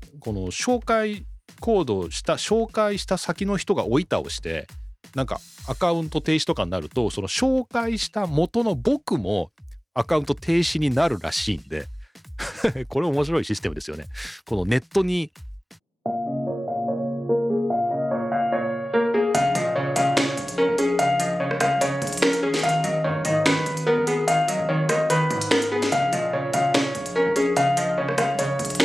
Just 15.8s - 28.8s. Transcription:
16.06 synth pluck A#2, analog synth pad C#3 A#3 F4 C#5, upright piano F5
16.26 synth pluck C#3, upright piano D#5
16.47 synth pluck A#2, upright piano C#5
16.68 synth pluck A#2, upright piano F5
16.88 synth pluck A#2, upright piano C#5
17.29 synth pluck A#3, upright piano A#4
17.50 synth pluck A#3, upright piano G#4
17.70 synth pluck A#2, upright piano F5
17.91 synth pluck C#3, upright piano D#5
18.11 synth pluck A#2, upright piano C#5
18.32 synth pluck A#2, upright piano F5
18.52 synth pluck A#2, upright piano C#5
18.94 synth pluck A#3, upright piano A#4
19.14 synth pluck A#3, upright piano G#4
19.35 808-style bass A#1, synth pluck C#3, upright piano F5, closed hi-hat
19.55 808-style bass A#2, synth pluck F3, upright piano D#5, closed hi-hat
19.76 synth pluck C#3, upright piano C#5
19.96 808-style bass A#2, synth pluck C#3, upright piano F5, closed hi-hat
20.17 synth pluck C#3, upright piano C#5, finger snap, snare, closed hi-hat
20.37 808-style bass A#1, closed hi-hat
20.48 closed hi-hat
20.58 synth pluck C#4, upright piano A#4
20.69 808-style bass A#1
20.78 synth pluck C#4, upright piano G#4, closed hi-hat
20.99 synth pluck C#3, upright piano F5, closed hi-hat
21.19 synth pluck F3, upright piano D#5, closed hi-hat
21.40 synth pluck C#3, upright piano C#5
21.51 cross-stick
21.60 808-style bass C#2, synth pluck C#3, upright piano F5, cross-stick, closed hi-hat
21.76 808-style bass A#1
21.81 synth pluck C#3, upright piano C#5, closed hi-hat
22.02 808-style bass A#1, closed hi-hat
22.07 closed hi-hat
22.13 closed hi-hat
22.17 closed hi-hat
22.22 synth pluck C#4, upright piano A#4, finger snap, snare
22.33 closed hi-hat
22.43 808-style bass G#1, synth pluck C#4, upright piano G#4
22.54 snare, closed hi-hat
22.59 closed hi-hat
22.63 808-style bass G#1, synth pluck D#3, upright piano F5, closed hi-hat
22.69 closed hi-hat
22.84 808-style bass G#1, synth pluck F#3, upright piano D#5, closed hi-hat
23.04 808-style bass G#2, synth pluck D#3, upright piano C#5
23.15 808-style bass G#1
23.25 808-style bass G#2, synth pluck D#3, upright piano D#5, closed hi-hat
23.46 synth pluck D#3, upright piano B4, finger snap, snare, closed hi-hat
23.57 808-style bass F#1
23.66 808-style bass G#1, closed hi-hat
23.77 closed hi-hat
23.86 synth pluck B3, upright piano A#4
23.98 808-style bass G#1
24.07 synth pluck B3, upright piano G#4, closed hi-hat
24.28 synth pluck D#3, upright piano F5, closed hi-hat
24.48 synth pluck F#3, upright piano D#5, closed hi-hat
24.59 808-style bass G#1
24.69 synth pluck D#3, upright piano C#5
24.89 synth pluck D#3, upright piano D#5, cross-stick, closed hi-hat
25.10 synth pluck D#3, upright piano B4, closed hi-hat
25.31 808-style bass G#2, closed hi-hat
25.41 closed hi-hat
25.51 synth pluck B3, upright piano A#4, finger snap, snare
25.62 closed hi-hat
25.72 synth pluck B3, upright piano G#4
25.82 snare, closed hi-hat
25.92 808-style bass A#1, synth pluck C#3, upright piano F5, closed hi-hat
26.13 808-style bass A#2, synth pluck F3, upright piano D#5, closed hi-hat
26.33 synth pluck C#3, upright piano C#5
26.53 808-style bass A#2, synth pluck C#3, upright piano F5, closed hi-hat
26.74 synth pluck C#3, upright piano C#5, finger snap, snare, closed hi-hat
26.95 808-style bass A#1, closed hi-hat
27.06 closed hi-hat
27.16 synth pluck C#4, upright piano A#4
27.26 808-style bass A#1
27.36 synth pluck C#4, upright piano G#4, closed hi-hat
27.57 synth pluck C#3, upright piano F5, closed hi-hat
27.77 synth pluck F3, upright piano D#5, closed hi-hat
27.98 synth pluck C#3, upright piano C#5
28.09 cross-stick
28.18 808-style bass C#2, synth pluck C#3, upright piano F5, cross-stick, closed hi-hat
28.34 808-style bass A#1
28.39 synth pluck C#3, upright piano C#5, closed hi-hat
28.59 808-style bass A#1, closed hi-hat
28.65 closed hi-hat
28.70 closed hi-hat
28.75 closed hi-hat
28.80 synth pluck C#4, upright piano A#4, finger snap, snare

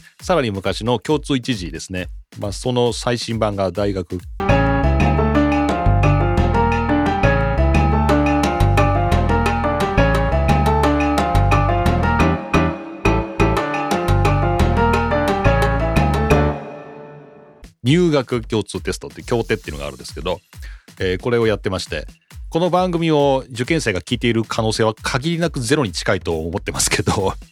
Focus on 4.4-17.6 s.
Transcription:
4.49 fingered electric bass A1, grand piano C#3 C#4 C#5, low agogo, claves
4.66 high conga
4.83 fingered electric bass C#2, grand piano E3 E4 E5, high conga, low agogo
5.00 fingered electric bass D2, high conga, low timbale, low agogo, claves
5.18 grand piano A3 A4 A5, high conga
5.34 grand piano D3 D4 D5, high conga, low agogo
5.52 high conga, low agogo, claves
5.68 grand piano F3 F4 F5, high conga, low timbale, low agogo
5.86 fingered electric bass G1, high conga
6.03 grand piano D4 D5 D6, high conga, low conga, low agogo, claves
6.20 grand piano F3 F4 F5, high conga
6.37 fingered electric bass E1, high conga, low timbale, low agogo
6.54 grand piano A#3 A#4 A#5, high conga, low agogo
6.72 high conga, low agogo, claves
6.88 grand piano D3 D4 D5, high conga
7.05 grand piano G3 G4 G5, high conga, low timbale, low agogo
7.23 fingered electric bass A1, grand piano C#3 C#4 C#5, low agogo, claves
7.40 high conga
7.57 fingered electric bass C#2, grand piano E3 E4 E5, high conga, low agogo
7.74 fingered electric bass D2, high conga, low timbale, low agogo, claves
7.92 grand piano A3 A4 A5, high conga
8.09 grand piano D3 D4 D5, cowbell, high conga, low agogo
8.26 high conga, low agogo, claves
8.43 grand piano F3 F4 F5, cowbell, high conga, low timbale, low agogo
8.60 fingered electric bass G1, cowbell, high conga
8.77 grand piano D4 D5 D6, cowbell, high conga, low conga, low agogo, claves
8.95 grand piano F3 F4 F5, high conga
9.11 fingered electric bass E1, cowbell, high conga, low timbale, low agogo
9.29 grand piano A#3 A#4 A#5, high conga, low agogo
9.46 cowbell, low agogo, claves
9.63 grand piano D3 D4 D5, high conga
9.80 grand piano G3 G4 G5, cowbell, high conga, low timbale, low agogo
9.97 fingered electric bass A1, grand piano C#3 C#4 C#5, low agogo, claves
10.15 cowbell, high conga
10.31 fingered electric bass C#2, grand piano E3 E4 E5, high conga, low agogo
10.48 fingered electric bass D2, cowbell, high conga, low timbale, low agogo, claves
10.66 grand piano A3 A4 A5, cowbell, high conga
10.83 grand piano D3 D4 D5, cowbell, high conga, low agogo
11.00 high conga, low agogo, claves
11.17 grand piano F3 F4 F5, cowbell, high conga, low timbale, low agogo
11.34 fingered electric bass G1, cowbell, high conga
11.51 grand piano D4 D5 D6, cowbell, high conga, low conga, low agogo, claves
11.68 grand piano F3 F4 F5, high conga
11.85 fingered electric bass E1, cowbell, high conga, low timbale, low agogo
12.03 grand piano A#3 A#4 A#5, high conga, low agogo
12.19 fingered electric bass E2, grand piano D4 E4 G4, cowbell, high conga, high timbale, claves
12.53 fingered electric bass E2, grand piano D4 E4 G4, cowbell, high conga, high timbale, claves
13.05 fingered electric bass A1, grand piano E4 G4 A4, cowbell, high conga, high timbale, claves
13.39 fingered electric bass A1, grand piano E4 G4 A4, cowbell, high conga, high timbale, claves
13.57 grand piano D3 D4 D5, cowbell, high conga, low agogo
13.74 high conga, low agogo, claves
13.91 grand piano F3 F4 F5, cowbell, high conga, low timbale, low agogo
14.08 fingered electric bass G1, cowbell, high conga
14.25 grand piano D4 D5 D6, cowbell, high conga, low conga, low agogo, claves
14.42 grand piano F3 F4 F5, high conga
14.59 fingered electric bass E1, cowbell, high conga, low timbale, low agogo
14.77 grand piano A#3 A#4 A#5, high conga, low agogo
14.93 cowbell, low agogo, claves
15.11 grand piano D3 D4 D5, high conga
15.28 grand piano G3 G4 G5, cowbell, high conga, low timbale, low agogo
15.45 fingered electric bass A1, grand piano C#3 C#4 C#5, low agogo, claves
15.62 cowbell, high conga
15.80 grand piano E3 E4 E5, high conga, low agogo
15.96 fingered electric bass D2, cowbell, high conga, low timbale, low agogo, claves
16.14 grand piano A3 A4 A5, cowbell, high conga
16.30 fingered electric bass D2, grand piano D3 A3 D4 F#4 A4 D5, low bongo, low conga, low timbale, claves

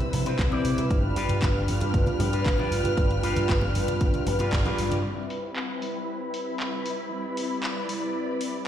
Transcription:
Already playing: analog polysynth G3 C4 E4 B4, string section C4 B5 E6
0.00 closed hi-hat, high conga
0.13 fingered electric bass C3, muted clean electric guitar stroke, open hi-hat, low conga
0.26 clean electric guitar C4 E4 B4, closed hi-hat, muted conga
0.39 fingered electric bass C2, kick, clap, closed hi-hat, high conga
0.51 clean electric guitar C4 E4 D5, low conga
0.65 fingered electric bass C3, open hi-hat
0.77 fingered electric bass C3, closed hi-hat, muted conga, high conga
0.90 fingered electric bass G1, analog polysynth G3 D4 F4 B4, string section B4 G5 F6, kick, closed hi-hat
1.16 fingered electric bass G2, clean electric guitar F4 G4 B4, open hi-hat
1.29 fingered electric bass G2, closed hi-hat, high conga
1.42 fingered electric bass G1, kick, clap, closed hi-hat
1.67 fingered electric bass G2, analog polysynth G3 D4 F4 B4, open hi-hat, high conga
1.81 fingered electric bass G2, muted clean electric guitar stroke, closed hi-hat, muted conga
1.94 fingered electric bass G1, kick, closed hi-hat
2.07 closed hi-hat, high conga
2.19 fingered electric bass G2, muted clean electric guitar stroke, open hi-hat, low conga
2.32 clean electric guitar F4 G4 B4, closed hi-hat
2.46 fingered electric bass G1, kick, clap, closed hi-hat, high conga
2.58 clean electric guitar F4 G4 B4, muted conga, low conga
2.71 fingered electric bass G2, open hi-hat
2.84 fingered electric bass G2, closed hi-hat, high conga
2.96 fingered electric bass G1, analog polysynth G3 D4 F4 B4, kick, closed hi-hat
3.11 closed hi-hat
3.23 fingered electric bass G2, clean electric guitar F4 G4 B4, open hi-hat
3.36 fingered electric bass G2, closed hi-hat, high conga
3.49 fingered electric bass G1, kick, clap, closed hi-hat
3.61 low conga
3.74 fingered electric bass G2, analog polysynth G3 D4 F4 B4, open hi-hat
3.88 fingered electric bass G2, muted clean electric guitar stroke, closed hi-hat, muted conga
4.01 fingered electric bass G1, kick, closed hi-hat
4.14 closed hi-hat, high conga
4.27 fingered electric bass G2, muted clean electric guitar stroke, open hi-hat, low conga
4.39 analog polysynth G3 D4 F4 D5, clean electric guitar F4 G4 B4, closed hi-hat, muted conga
4.52 fingered electric bass G1, kick, clap, closed hi-hat, high conga
4.65 clean electric guitar F4 G4 B4, closed hi-hat, low conga
4.78 fingered electric bass G2, open hi-hat
4.91 fingered electric bass G2, closed hi-hat, muted conga, high conga
5.03 analog polysynth G3 C4 E4 B4, string section C4 E4 B5
5.30 open hi-hat
5.56 clap
5.81 analog polysynth G3 C4 E4 B4, open hi-hat
6.34 open hi-hat
6.60 clap
6.86 open hi-hat
7.11 analog polysynth G3 C4 E4 B4, string section D5
7.37 open hi-hat
7.63 clap
7.88 analog polysynth G3 C4 E4 B4, open hi-hat
8.41 open hi-hat

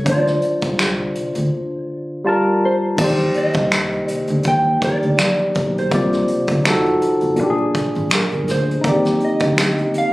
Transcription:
0.04 fingered electric bass D2, tine electric piano D3 D4, kick, closed hi-hat, muted conga
0.08 tine electric piano D#4 C5, clean electric guitar D5
0.15 tine electric piano F4
0.26 snare, muted conga, high conga
0.42 closed hi-hat
0.61 fingered electric bass C2, kick, closed hi-hat
0.79 finger snap, snare, closed hi-hat
1.15 muted fingered electric bass stroke, closed hi-hat
1.35 fingered electric bass D2, closed hi-hat, low conga
2.24 tine electric piano G3 F4 A5, clean electric guitar A#4
2.29 tine electric piano A#4
2.65 clean electric guitar C5
2.96 fingered electric bass D#2, tine electric piano D#3 A#3, kick, crash, low conga
3.01 tine electric piano G4 C5, clean electric guitar D5
3.19 closed hi-hat, muted conga, high conga
3.34 clean electric guitar D#5, closed hi-hat
3.53 fingered electric bass C2, kick, closed hi-hat
3.71 finger snap, snare, closed hi-hat, high conga
3.92 closed hi-hat
4.07 clean electric guitar D5, muted fingered electric bass stroke, closed hi-hat
4.27 fingered electric bass D2, closed hi-hat, low conga
4.43 fingered electric bass D#2, kick, closed hi-hat
4.48 clean electric guitar G5
4.65 muted conga
4.80 tine electric piano D#3 A#3 G4, kick, closed hi-hat
4.84 tine electric piano A#4, clean electric guitar D5
5.02 fingered electric bass D2, closed hi-hat
5.18 finger snap, snare, closed hi-hat, muted conga, high conga
5.40 muted conga, high conga
5.55 fingered electric bass B1, kick, closed hi-hat, low conga
5.78 clean electric guitar C5, closed hi-hat
5.90 fingered electric bass C2, tine electric piano C3 A#3 F4 D5, kick, closed hi-hat, muted conga, low conga
6.13 snare, closed hi-hat, muted conga, high conga
6.28 closed hi-hat
6.47 fingered electric bass D2, kick, closed hi-hat
6.64 fingered electric bass F1, tine electric piano F3 D#4 F#4 A4, finger snap, snare, closed hi-hat, muted conga, high conga
6.86 closed hi-hat
7.01 muted fingered electric bass stroke, closed hi-hat
7.21 fingered electric bass F1, closed hi-hat, low conga
7.35 fingered electric bass A#1, tine electric piano A#2 A#3, closed hi-hat
7.40 tine electric piano D4 G4
7.50 tine electric piano G#4
7.58 muted conga
7.74 kick, closed hi-hat
7.95 fingered electric bass G#1, closed hi-hat
8.11 finger snap, snare, closed hi-hat, high conga
8.15 clean electric guitar A#4
8.31 fingered electric bass G1, closed hi-hat, muted conga, high conga
8.48 fingered electric bass D2, clean electric guitar C5, snare, closed hi-hat, low conga
8.71 closed hi-hat
8.81 fingered electric bass D#2, tine electric piano A#3 D#4, kick, closed hi-hat, muted conga, low conga
8.87 tine electric piano C4 G4, clean electric guitar D5
9.05 snare, closed hi-hat, high conga
9.20 closed hi-hat
9.25 clean electric guitar D#5
9.39 fingered electric bass D2, kick, closed hi-hat
9.57 finger snap, snare, closed hi-hat, muted conga, high conga
9.78 closed hi-hat, muted conga
9.94 muted fingered electric bass stroke, closed hi-hat
9.98 clean electric guitar F5

